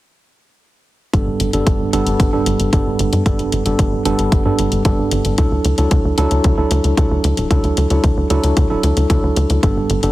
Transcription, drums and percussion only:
1.14 kick loud
1.14 closed hi-hat medium
1.40 closed hi-hat medium
1.53 closed hi-hat medium
1.67 kick loud
1.67 closed hi-hat medium
1.93 closed hi-hat medium
2.07 closed hi-hat medium
2.20 kick loud
2.20 closed hi-hat medium
2.46 closed hi-hat medium
2.60 closed hi-hat medium
2.73 kick loud
2.73 closed hi-hat medium
2.99 closed hi-hat medium
3.13 closed hi-hat medium
3.26 kick loud
3.26 closed hi-hat medium
3.39 closed hi-hat soft
3.52 closed hi-hat medium
3.66 closed hi-hat medium
3.79 kick loud
3.79 closed hi-hat medium
4.05 closed hi-hat medium
4.19 closed hi-hat medium
4.32 kick loud
4.32 closed hi-hat medium
4.59 closed hi-hat medium
4.72 closed hi-hat medium
4.85 kick loud
4.85 closed hi-hat medium
5.11 closed hi-hat medium
5.25 closed hi-hat medium
5.38 kick loud
5.38 closed hi-hat medium
5.65 closed hi-hat medium
5.78 closed hi-hat medium
5.91 kick loud
5.91 closed hi-hat medium
6.18 closed hi-hat medium
6.31 closed hi-hat medium
6.44 kick loud
6.44 closed hi-hat medium
6.71 closed hi-hat medium
6.84 closed hi-hat soft
6.97 kick loud
6.97 closed hi-hat medium
7.24 closed hi-hat medium
7.37 closed hi-hat medium
7.51 kick loud
7.51 closed hi-hat medium
7.64 closed hi-hat soft
7.77 closed hi-hat medium
7.90 closed hi-hat soft
8.04 kick loud
8.04 closed hi-hat medium
8.30 closed hi-hat medium
8.44 closed hi-hat medium
8.57 kick loud
8.57 closed hi-hat medium
8.83 closed hi-hat medium
8.97 closed hi-hat soft
9.10 kick loud
9.10 closed hi-hat medium
9.36 closed hi-hat medium
9.50 closed hi-hat soft
9.63 kick loud
9.63 closed hi-hat medium
9.90 closed hi-hat medium
10.03 closed hi-hat soft

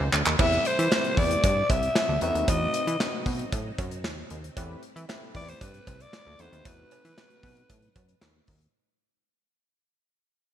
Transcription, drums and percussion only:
0.13 clap loud
0.26 clap loud
0.39 kick loud
0.39 crash medium
0.39 cowbell medium
0.52 closed hi-hat soft
0.65 closed hi-hat medium
0.79 closed hi-hat medium
0.92 snare loud
0.92 clap medium
0.92 cowbell medium
1.04 closed hi-hat soft
1.17 kick loud
1.17 open hi-hat medium
1.31 closed hi-hat soft
1.44 kick loud
1.44 closed hi-hat loud
1.44 cowbell medium
1.70 kick loud
1.70 closed hi-hat medium
1.70 cowbell medium
1.83 closed hi-hat medium
1.95 snare loud
1.95 clap medium
1.95 cowbell medium
2.21 closed hi-hat medium
2.35 closed hi-hat medium
2.48 kick loud
2.48 closed hi-hat loud
2.48 cowbell medium
2.74 closed hi-hat medium
2.87 closed hi-hat medium
3.00 snare loud
3.00 clap loud
3.00 cowbell medium
3.26 kick loud
3.26 open hi-hat medium
3.39 closed hi-hat medium
3.52 kick loud
3.52 closed hi-hat medium
3.52 cowbell medium
3.78 kick loud
3.78 closed hi-hat medium
3.78 cowbell medium
3.91 closed hi-hat medium
4.04 snare loud
4.04 clap medium
4.04 cowbell medium
4.30 closed hi-hat medium
4.44 closed hi-hat medium
4.57 kick loud
4.57 closed hi-hat loud
4.57 cowbell medium
4.83 closed hi-hat medium
4.97 closed hi-hat medium
5.09 snare loud
5.09 clap loud
5.09 cowbell medium
5.35 kick medium
5.35 open hi-hat medium
5.48 closed hi-hat medium
5.61 kick loud
5.61 closed hi-hat medium
5.61 cowbell medium
5.74 closed hi-hat soft
5.87 kick loud
5.87 closed hi-hat medium
5.87 cowbell medium
6.00 closed hi-hat medium
6.13 snare loud
6.13 clap medium
6.13 cowbell medium
6.39 closed hi-hat medium
6.53 closed hi-hat medium
6.65 kick loud
6.65 closed hi-hat loud
6.65 cowbell medium
6.91 closed hi-hat medium
6.91 cowbell medium
7.05 closed hi-hat medium
7.18 snare loud
7.18 clap loud
7.18 cowbell medium
7.30 closed hi-hat soft
7.43 kick medium
7.43 open hi-hat medium
7.57 closed hi-hat medium
7.70 kick loud
7.70 closed hi-hat medium
7.70 cowbell medium
7.82 closed hi-hat soft
7.96 kick loud
7.96 closed hi-hat medium
7.96 cowbell medium
8.09 closed hi-hat medium
8.21 snare loud
8.21 clap medium
8.21 cowbell medium
8.47 kick medium
8.47 open hi-hat medium
8.61 closed hi-hat soft

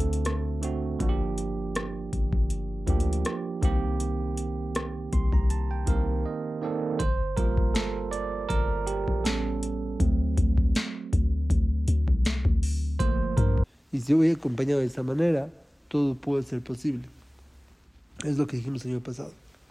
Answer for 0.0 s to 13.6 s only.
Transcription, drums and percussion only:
0.00 closed hi-hat medium
0.13 closed hi-hat medium
0.25 cross-stick medium
0.25 closed hi-hat medium
0.63 closed hi-hat medium
1.00 kick loud
1.00 closed hi-hat medium
1.38 closed hi-hat medium
1.75 cross-stick loud
1.75 closed hi-hat medium
2.13 kick medium
2.13 closed hi-hat medium
2.33 kick loud
2.50 closed hi-hat medium
2.87 kick medium
2.87 closed hi-hat medium
3.00 closed hi-hat medium
3.13 closed hi-hat medium
3.25 cross-stick medium
3.25 closed hi-hat medium
3.63 kick loud
3.63 closed hi-hat medium
4.00 closed hi-hat medium
4.37 closed hi-hat medium
4.75 cross-stick loud
4.75 closed hi-hat medium
5.13 kick medium
5.13 closed hi-hat medium
5.33 kick medium
5.50 closed hi-hat medium
5.87 kick medium
5.87 closed hi-hat medium
7.00 kick loud
7.00 closed hi-hat medium
7.37 kick loud
7.37 closed hi-hat medium
7.57 kick loud
7.75 snare loud
7.75 closed hi-hat medium
8.13 closed hi-hat medium
8.50 kick medium
8.50 closed hi-hat medium
8.87 closed hi-hat medium
9.08 kick medium
9.25 snare loud
9.25 closed hi-hat medium
9.63 closed hi-hat medium
10.00 kick loud
10.00 closed hi-hat medium
10.37 kick loud
10.37 closed hi-hat medium
10.58 kick loud
10.75 snare loud
10.75 closed hi-hat medium
11.13 kick medium
11.13 closed hi-hat medium
11.50 kick loud
11.50 closed hi-hat medium
11.88 closed hi-hat medium
12.08 kick medium
12.25 snare loud
12.25 closed hi-hat medium
12.45 kick loud
12.63 open hi-hat medium
13.00 kick loud
13.00 closed hi-hat medium
13.37 kick loud
13.37 closed hi-hat medium
13.58 kick loud

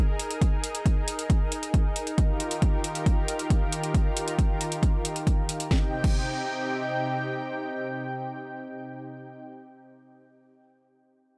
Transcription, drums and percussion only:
0.20 closed hi-hat medium
0.31 closed hi-hat medium
0.42 kick loud
0.42 closed hi-hat medium
0.64 closed hi-hat medium
0.75 closed hi-hat medium
0.86 kick loud
0.86 closed hi-hat medium
1.08 closed hi-hat medium
1.19 closed hi-hat medium
1.30 kick loud
1.30 closed hi-hat medium
1.52 closed hi-hat medium
1.63 closed hi-hat medium
1.74 kick loud
1.74 closed hi-hat medium
1.96 closed hi-hat medium
2.07 closed hi-hat medium
2.18 kick loud
2.18 closed hi-hat medium
2.40 closed hi-hat medium
2.51 closed hi-hat medium
2.62 kick loud
2.62 closed hi-hat medium
2.84 closed hi-hat medium
2.95 closed hi-hat medium
3.06 kick loud
3.06 closed hi-hat medium
3.28 closed hi-hat medium
3.39 closed hi-hat medium
3.50 kick loud
3.50 closed hi-hat medium
3.72 closed hi-hat medium
3.84 closed hi-hat medium
3.94 kick loud
3.94 closed hi-hat medium
4.17 closed hi-hat medium
4.28 closed hi-hat medium
4.39 kick loud
4.39 closed hi-hat medium
4.61 closed hi-hat medium
4.72 closed hi-hat medium
4.83 kick loud
4.83 closed hi-hat medium
5.05 closed hi-hat medium
5.16 closed hi-hat medium
5.27 kick loud
5.27 closed hi-hat medium
5.49 closed hi-hat medium
5.60 closed hi-hat medium
5.71 kick loud
5.71 snare medium
6.04 kick loud
6.04 crash medium

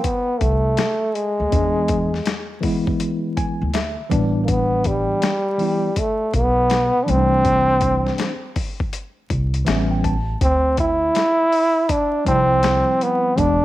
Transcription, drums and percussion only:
0.04 kick medium
0.04 closed hi-hat medium
0.41 kick medium
0.41 closed hi-hat medium
0.77 snare loud
0.77 closed hi-hat medium
1.15 closed hi-hat medium
1.52 kick loud
1.52 closed hi-hat medium
1.88 kick medium
1.88 closed hi-hat medium
2.14 snare soft
2.26 snare medium
2.26 closed hi-hat medium
2.63 kick medium
2.63 open hi-hat soft
2.87 kick medium
3.00 closed hi-hat medium
3.37 kick medium
3.37 closed hi-hat medium
3.73 snare loud
3.73 closed hi-hat medium
4.11 kick medium
4.11 closed hi-hat medium
4.48 kick loud
4.48 closed hi-hat medium
4.84 kick medium
4.84 closed hi-hat medium
5.22 snare loud
5.22 closed hi-hat medium
5.59 open hi-hat soft
5.96 kick medium
5.96 closed hi-hat medium
6.34 kick medium
6.34 closed hi-hat medium
6.70 snare loud
6.70 closed hi-hat medium
7.08 closed hi-hat medium
7.45 kick loud
7.45 closed hi-hat medium
7.81 kick medium
7.81 closed hi-hat medium
8.07 snare soft
8.18 snare loud
8.18 closed hi-hat medium
8.56 kick medium
8.56 open hi-hat soft
8.80 kick medium
8.93 closed hi-hat medium
9.30 kick medium
9.30 closed hi-hat medium
9.54 closed hi-hat soft
9.67 snare loud
9.67 closed hi-hat medium
10.04 kick medium
10.04 closed hi-hat medium
10.41 kick loud
10.41 closed hi-hat medium
10.77 kick medium
10.77 closed hi-hat medium
11.15 snare medium
11.15 closed hi-hat medium
11.52 open hi-hat soft
11.89 kick medium
11.89 closed hi-hat medium
12.26 kick medium
12.26 closed hi-hat medium
12.63 snare loud
12.63 closed hi-hat medium
13.01 closed hi-hat medium
13.38 kick loud
13.38 closed hi-hat medium

